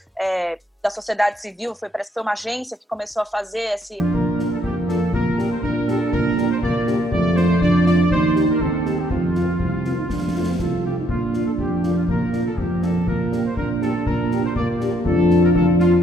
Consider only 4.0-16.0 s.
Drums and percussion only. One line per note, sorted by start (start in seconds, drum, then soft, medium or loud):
4.14 concert bass drum medium
4.39 snare soft
4.64 concert bass drum medium
4.89 snare soft
5.13 concert bass drum medium
5.39 snare soft
5.63 concert bass drum medium
5.88 snare soft
6.13 concert bass drum medium
6.38 snare soft
6.63 concert bass drum medium
6.87 snare soft
7.12 concert bass drum medium
7.36 snare soft
7.61 concert bass drum medium
7.86 snare soft
8.11 concert bass drum medium
8.36 snare soft
8.61 concert bass drum medium
8.86 snare soft
9.10 concert bass drum medium
9.35 snare soft
9.60 concert bass drum medium
9.85 snare soft
10.10 concert bass drum medium
10.10 snare soft
10.59 concert bass drum medium
10.59 snare soft
11.09 concert bass drum medium
11.33 snare soft
11.58 concert bass drum medium
11.83 snare soft
12.08 concert bass drum medium
12.33 snare soft
12.58 concert bass drum medium
12.82 snare soft
13.07 concert bass drum medium
13.32 snare soft
13.57 concert bass drum medium
13.82 snare soft
14.06 concert bass drum medium
14.31 snare soft
14.56 concert bass drum medium
14.81 snare soft
15.05 concert bass drum medium
15.30 snare soft
15.55 concert bass drum medium
15.80 snare soft